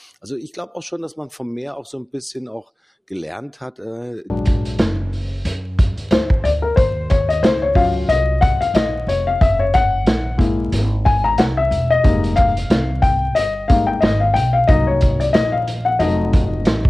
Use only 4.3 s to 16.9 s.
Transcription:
Already playing: upright bass A#1, upright piano F#3 G#3 D4
4.45 kick, closed hi-hat
4.65 closed hi-hat
4.79 upright bass F#1, snare, closed hi-hat
5.13 open hi-hat
5.45 upright bass F#2, closed hi-hat
5.79 kick, closed hi-hat
5.97 muted upright bass stroke, closed hi-hat
6.11 upright bass D2, upright piano C5, snare, closed hi-hat
6.30 kick
6.44 upright bass D2, upright piano D5, closed hi-hat
6.62 upright piano A#4
6.76 upright bass D#2, upright piano C5, kick, closed hi-hat
7.10 upright piano C#5, kick, closed hi-hat
7.29 upright piano D#5, closed hi-hat
7.43 upright bass C#2, upright piano C5, snare, closed hi-hat
7.62 upright piano C#5
7.75 upright piano F#3 C#4 F4 F5, kick, open hi-hat
8.09 upright bass C2, upright piano D#5, closed hi-hat
8.41 upright piano F#5, kick, closed hi-hat
8.61 upright piano F5, muted upright bass stroke, closed hi-hat
8.74 upright bass A#1, upright piano D#5, snare, closed hi-hat
9.07 upright bass F1, upright piano C#5, closed hi-hat
9.27 upright piano F5
9.41 upright bass F#1, upright piano E5, kick, closed hi-hat
9.59 upright piano C#5
9.74 upright piano F#5, kick, closed hi-hat
10.06 upright bass A#1, snare, closed hi-hat
10.38 upright piano G#3 A#3 E4, kick, closed hi-hat
10.72 upright bass G#1, closed hi-hat
11.05 upright piano G#5, kick, closed hi-hat
11.24 upright piano A#5
11.38 upright bass C2, upright piano F#5, snare, closed hi-hat
11.57 upright piano E5
11.71 upright bass E1, closed hi-hat
11.91 upright piano D#5
12.03 upright bass F1, upright piano G3 G#3 A#3 D#4, kick, closed hi-hat
12.24 closed hi-hat
12.36 upright piano F5, kick, closed hi-hat
12.57 closed hi-hat
12.70 upright bass C2, snare, closed hi-hat
13.02 upright piano G5, kick, closed hi-hat
13.35 upright bass G1, upright piano D#5, closed hi-hat
13.68 upright piano G3 G#3 A#3 D#4 F5, kick, closed hi-hat
13.87 upright piano G5
14.01 upright bass G#1, upright piano D#5, snare, closed hi-hat
14.20 upright piano F5
14.34 upright bass B1, upright piano G5, closed hi-hat
14.53 upright piano F5
14.67 upright bass C2, upright piano F#3 A#3 D#4 D#5, kick, closed hi-hat
14.87 upright piano C#5
15.01 kick, closed hi-hat
15.20 upright piano D5, closed hi-hat
15.33 upright bass A#1, upright piano D#5, snare, closed hi-hat
15.52 upright piano F5
15.68 closed hi-hat
15.85 upright piano F#5
15.99 upright bass F1, upright piano F#3 A3 D#4 D#5, closed hi-hat
16.33 kick, closed hi-hat
16.65 upright bass A1, snare, closed hi-hat
16.85 kick

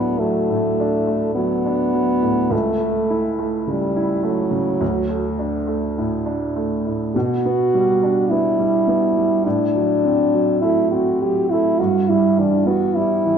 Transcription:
Already playing: grand piano D2 A2 F#3 A3 D4, french horn B3
0.19 grand piano F#3, french horn A3
0.50 grand piano A2
0.80 grand piano D4
1.07 grand piano A3
1.35 grand piano F#3, french horn B3
1.66 grand piano D4
1.94 grand piano F#3
2.22 grand piano A2
2.50 grand piano C#2, french horn A3
2.80 grand piano A3
3.10 grand piano E4
3.39 grand piano A3
3.67 grand piano C#3, french horn G3
3.96 grand piano E4
4.23 french horn F#3, grand piano A3
4.51 grand piano C#3
4.81 grand piano D2
5.09 grand piano A3
5.39 grand piano D4
5.67 grand piano A3
5.98 grand piano A2
6.26 grand piano D4
6.56 grand piano A3
6.87 grand piano A2
7.16 grand piano B2, french horn F#4
7.45 grand piano B3
7.74 grand piano G3
8.03 grand piano D4
8.30 grand piano B3, french horn E4
8.59 grand piano G3
8.88 grand piano B3
9.18 grand piano G3
9.45 grand piano A2, french horn D4
9.75 grand piano F#3
10.04 grand piano C4
10.34 grand piano F#3
10.61 grand piano A3, french horn E4
10.91 grand piano C4, french horn F#4
11.21 grand piano F#3, french horn G4
11.50 grand piano A3, french horn E4
11.79 grand piano G2, french horn F#4
12.09 grand piano G3, french horn E4
12.38 grand piano E3, french horn D4
12.66 grand piano B3, french horn F#4
12.96 grand piano G3, french horn E4
13.25 grand piano E3

